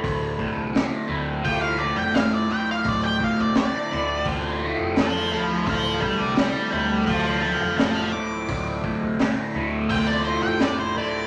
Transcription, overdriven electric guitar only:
X:1
M:4/4
L:1/8
Q:1/4=85
K:Dm
V:1 name="Overdriven electric guitar"
[D,,A,,A,F] A,, A,, A, F A, A,, A, | D,, A,, A,, A, F A, A,, A, | D,, A,, A,, A, F A, A,, A, | D,, A,, A,, A, F A, A,, A, |]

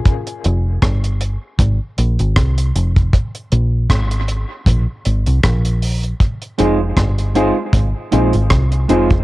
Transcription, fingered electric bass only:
X:1
M:4/4
L:1/16
Q:"Swing 16ths" 1/4=78
K:Fm
V:1 name="Fingered electric bass" clef=bass
z2 F,,,2 G,,,3 z A,,, z B,,, A,,, C,,2 F,,,2 | z2 B,,,2 A,,,3 z B,,, z A,,, C,, B,,,4 | z2 F,,,2 G,,,3 z A,,, z B,,, A,,, C,,2 F,,,2 |]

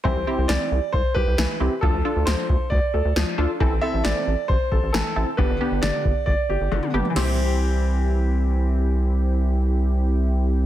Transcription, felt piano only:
X:1
M:4/4
L:1/8
Q:1/4=135
K:C
V:1 name="Felt piano" clef=bass
E, z E, z2 G E, z | F, z F, z2 A F, z | E, z E, z2 A E, z | D, z D, z2 G D, z |
[E,G,CG]8- | [E,G,CG]8 |]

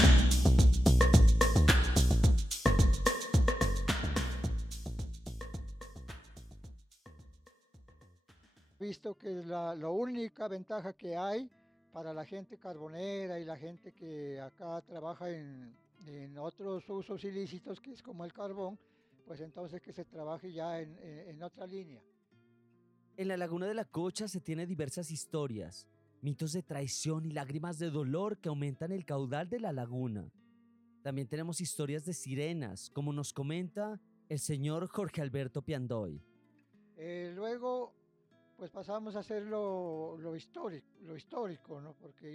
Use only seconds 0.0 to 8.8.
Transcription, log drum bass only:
X:1
M:4/4
L:1/16
Q:1/4=109
K:F#phr
V:1 name="Log drum bass" clef=bass
B,,,3 B,,,3 B,,,2 A,,,3 D,, B,,,2 B,,, A,,, | z3 F,,,3 z4 F,,,2 z C,, B,,,2 | A,,,3 A,,,3 A,,,2 G,,,3 B,,, A,,,2 A,,, G,,, | z3 D,,3 z3 D,, =F,, z E,, z D,, =C,, |]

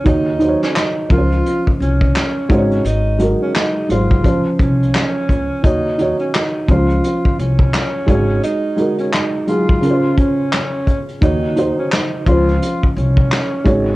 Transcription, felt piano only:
X:1
M:4/4
L:1/8
Q:"Swing 16ths" 1/4=86
K:Db
V:1 name="Felt piano"
[E,EGd] [E,EGcd]2 [F,DFBc]4 [A,EGcd]- | [A,EGcd] [A,EGB]2 [G,A,Ec] [F,DFc]4 | [E,EGd] [E,EGd]2 [F,DFc]4 [A,EGd]- | [A,EGd] [A,EGB]2 [G,A,EA] [D,DFBc]4 |
[E,EGd] [E,EGc]2 [F,DFc]4 [A,EGd] |]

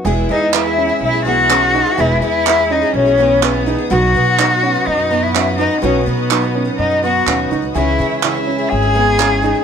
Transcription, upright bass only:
X:1
M:4/4
L:1/8
Q:1/4=125
K:E
V:1 name="Upright bass" clef=bass
E,,, E,,3 B,,,4 | E,,, E,,3 B,,,4 | B,,, B,,3 F,,4 | B,,, B,,3 F,,2 D,, C,, |
C,, C,3 G,,,4 |]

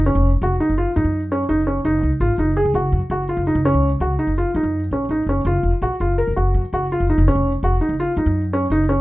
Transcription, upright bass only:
X:1
M:5/4
L:1/16
Q:1/4=167
K:F#
V:1 name="Upright bass" clef=bass
F,,, E,,,3 E,,,2 z F,,,2 z F,, F,,4- F,, F,,,4 | F,,,2 C,, z G,,, z F,,,3 C,, F,,,2 F,, z F,,,3 F,,,2 F,,,- | F,,, C,,3 C,,2 z F,,,2 z F,, F,,3 A,,,2 G,,,2 F,,,2 | F,,,2 E,,, z A,,, z F,,,3 E,,, F,,,2 F,, z F,,,3 F,,,2 F,,,- |
F,,, E,,,3 E,,,2 z F,,,2 z F,, F,,4- F,, F,,,4 |]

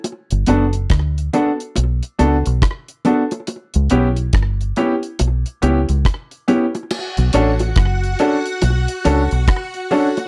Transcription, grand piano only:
X:1
M:4/4
L:1/8
Q:"Swing 16ths" 1/4=70
K:Bm
V:1 name="Grand piano"
z [B,DFA] z [B,DFA] z [B,DFA] z [B,DFA] | z [B,CEG] z [B,CEG] z [B,CEG] z [B,CEG] | z [CDFA] z [CDFA] z [CDFA] z [CDFA] |]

